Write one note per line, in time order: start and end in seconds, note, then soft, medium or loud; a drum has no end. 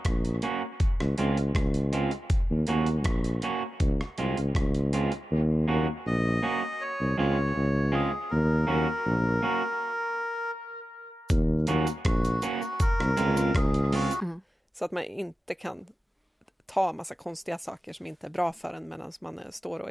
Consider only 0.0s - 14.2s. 0.05 0.39 A#1 medium
0.05 kick loud
0.05 cross-stick loud
0.05 closed hi-hat medium
0.25 closed hi-hat medium
0.42 0.61 A#3 medium
0.42 0.62 C#4 medium
0.42 0.62 F#4 medium
0.42 closed hi-hat medium
0.80 kick medium
0.80 closed hi-hat medium
1.00 1.16 C#2 medium
1.00 cross-stick medium
1.18 1.52 C#2 medium
1.18 1.36 G#3 medium
1.18 1.37 C4 medium
1.18 1.37 F4 medium
1.18 closed hi-hat medium
1.37 closed hi-hat medium
1.55 2.08 C#2 medium
1.55 kick loud
1.55 cross-stick loud
1.55 closed hi-hat medium
1.74 closed hi-hat medium
1.93 2.11 G#3 medium
1.93 2.12 C4 medium
1.93 2.11 F4 medium
1.93 closed hi-hat medium
2.11 muted clean electric guitar stroke soft
2.11 closed hi-hat soft
2.30 kick loud
2.30 closed hi-hat medium
2.50 2.66 D#2 medium
2.67 3.07 D#2 medium
2.67 2.86 A#3 medium
2.67 2.87 C#4 medium
2.67 2.87 F#4 medium
2.67 closed hi-hat medium
2.86 closed hi-hat medium
3.04 3.39 A#1 medium
3.04 kick loud
3.04 cross-stick loud
3.04 closed hi-hat medium
3.24 closed hi-hat medium
3.42 3.62 A#3 medium
3.42 3.62 C#4 medium
3.42 3.62 F#4 medium
3.42 closed hi-hat medium
3.80 3.98 C#2 loud
3.80 kick medium
3.80 closed hi-hat medium
4.01 cross-stick medium
4.18 4.36 C2 medium
4.18 4.37 G#3 medium
4.18 4.37 C4 medium
4.18 4.37 F4 medium
4.18 closed hi-hat medium
4.37 4.54 C#2 medium
4.37 closed hi-hat soft
4.55 5.08 C#2 medium
4.55 kick medium
4.55 cross-stick loud
4.55 closed hi-hat medium
4.75 closed hi-hat soft
4.93 5.12 G#3 medium
4.93 5.12 C4 medium
4.93 5.12 F4 medium
4.93 closed hi-hat medium
5.12 muted clean electric guitar stroke soft
5.12 closed hi-hat soft
5.31 5.64 D#2 loud
5.68 5.86 D#2 loud
5.68 5.86 A#3 medium
5.68 5.87 C#4 medium
5.68 5.87 F#4 loud
6.06 6.39 A#1 medium
6.06 6.83 D#5 loud
6.43 6.61 A#3 medium
6.43 6.62 C#4 medium
6.43 6.62 F#4 medium
6.81 7.17 C#5 loud
7.00 7.16 C2 medium
7.18 7.52 C#2 medium
7.18 7.36 G#3 medium
7.18 7.37 C4 medium
7.18 7.37 F4 medium
7.18 7.95 C#5 medium
7.56 8.08 C#2 medium
7.92 8.11 G#3 medium
7.92 8.11 C4 medium
7.92 8.11 F4 medium
7.92 8.32 G#4 medium
8.12 muted clean electric guitar stroke soft
8.30 8.65 D#2 loud
8.30 10.51 A#4 medium
8.67 8.85 D#2 medium
8.67 8.86 A#3 medium
8.67 8.86 C#4 medium
8.67 8.87 F#4 medium
9.06 9.39 A#1 medium
9.42 9.61 A#3 medium
9.42 9.61 C#4 medium
9.42 9.62 F#4 medium
11.29 11.64 D#2 loud
11.29 kick loud
11.29 closed hi-hat medium
11.29 cabasa medium
11.67 11.86 D#2 loud
11.67 11.86 A#3 medium
11.67 11.87 C#4 medium
11.67 11.87 F#4 loud
11.67 closed hi-hat medium
11.67 cabasa soft
11.87 closed hi-hat soft
11.87 cabasa medium
12.05 12.39 A#1 medium
12.05 12.83 F#4 medium
12.05 kick loud
12.05 cross-stick loud
12.05 closed hi-hat loud
12.25 closed hi-hat medium
12.25 cabasa medium
12.42 12.61 A#3 medium
12.42 12.62 C#4 medium
12.42 12.61 F#4 medium
12.42 closed hi-hat medium
12.42 cabasa medium
12.62 muted clean electric guitar stroke soft
12.62 cabasa medium
12.80 13.58 A#4 loud
12.80 kick loud
12.80 closed hi-hat medium
12.80 cabasa medium
13.00 13.16 C2 medium
13.00 cross-stick medium
13.17 13.52 C#2 medium
13.17 13.36 G#3 medium
13.17 13.36 C4 medium
13.17 13.35 F4 medium
13.17 closed hi-hat medium
13.17 cabasa medium
13.36 13.51 G#3 soft
13.36 13.51 C4 soft
13.36 13.50 F4 medium
13.36 closed hi-hat medium
13.36 cabasa medium
13.55 14.08 C#2 loud
13.55 13.94 G#4 loud
13.55 kick loud
13.55 cross-stick loud
13.55 closed hi-hat medium
13.74 closed hi-hat medium
13.92 14.11 G#3 medium
13.92 14.11 C4 medium
13.92 14.12 F4 medium
13.92 14.20 F#4 medium
13.92 open hi-hat medium
14.11 closed hi-hat soft
14.11 cabasa medium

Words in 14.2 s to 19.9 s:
Mm. Så att man inte kan ta massa konstiga saker som inte är bra för en medan man är- står och